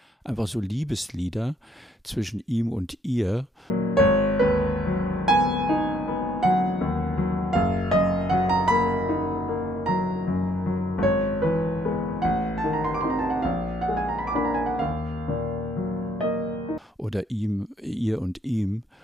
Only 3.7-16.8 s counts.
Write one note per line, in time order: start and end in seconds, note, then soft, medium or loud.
3.70 3.96 D#2 medium
3.70 3.84 A#2 medium
3.70 4.02 F#3 medium
3.70 4.01 A#3 medium
3.70 4.02 D#4 medium
3.70 3.99 D#5 loud
3.97 7.50 G#1 medium
3.97 4.40 C#5 loud
4.39 5.14 D#2 medium
4.39 5.29 B4 medium
4.87 5.55 F#3 medium
5.28 5.92 B3 medium
5.28 6.42 G#5 loud
5.69 6.28 D#4 medium
6.08 6.66 B3 soft
6.43 7.02 F#3 medium
6.43 7.54 F#5 loud
6.81 7.39 D#2 soft
7.18 7.54 F#3 soft
7.53 10.99 F#1 medium
7.53 7.91 F5 medium
7.91 8.54 F#2 soft
7.91 8.30 D#5 medium
8.30 8.92 F#3 soft
8.30 8.49 F#5 medium
8.49 8.69 A#5 loud
8.68 9.31 A#3 medium
8.68 9.86 B5 loud
9.09 9.71 D#4 soft
9.48 10.11 A#3 soft
9.86 10.50 F#3 soft
9.86 11.02 A#5 medium
10.27 10.88 F#2 soft
10.66 11.04 F#3 soft
10.98 12.16 G#1 medium
11.03 11.42 C#5 medium
11.42 12.07 E3 soft
11.42 12.22 B4 medium
11.85 12.20 G#3 soft
11.85 12.20 B3 soft
12.22 13.41 A1 medium
12.22 12.58 F#5 medium
12.58 12.73 A5 medium
12.64 13.28 D#3 soft
12.73 12.85 A#5 medium
12.84 12.94 C6 medium
12.94 13.03 D6 medium
13.01 13.40 C4 soft
13.01 13.40 D#4 soft
13.01 13.10 C6 medium
13.10 13.20 A#5 medium
13.19 13.31 A5 medium
13.30 13.43 F#5 medium
13.42 14.75 A#1 soft
13.42 13.81 F5 medium
13.81 13.97 F#5 medium
13.88 14.60 G#3 soft
13.97 14.09 G#5 medium
14.09 14.19 A#5 soft
14.18 14.27 B5 soft
14.27 14.36 D6 medium
14.34 14.76 A#3 soft
14.34 14.77 D4 soft
14.34 14.45 B5 soft
14.45 14.55 A#5 soft
14.54 14.66 G#5 soft
14.66 14.79 F#5 soft
14.79 16.78 D#2 soft
14.79 16.22 F5 medium
15.28 16.03 A#2 soft
15.77 16.50 F#3 soft
16.21 16.78 A#3 soft
16.21 16.78 D#5 medium
16.69 16.78 D#4 soft